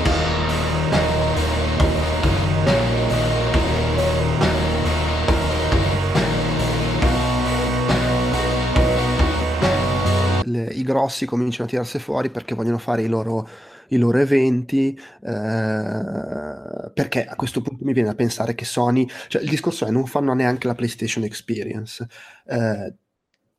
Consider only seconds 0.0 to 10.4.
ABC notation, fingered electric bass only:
X:1
M:4/4
L:1/8
Q:1/4=69
K:Ebm
V:1 name="Fingered electric bass" clef=bass
E,,,2 E,,, E,,, E,,, G,,, B,,, B,,, | E,,,2 E,,, E,,, E,,, G,,, B,,, B,,, | =B,,,2 B,,, B,,, B,,, ^D,, ^F,,, ^F,, |]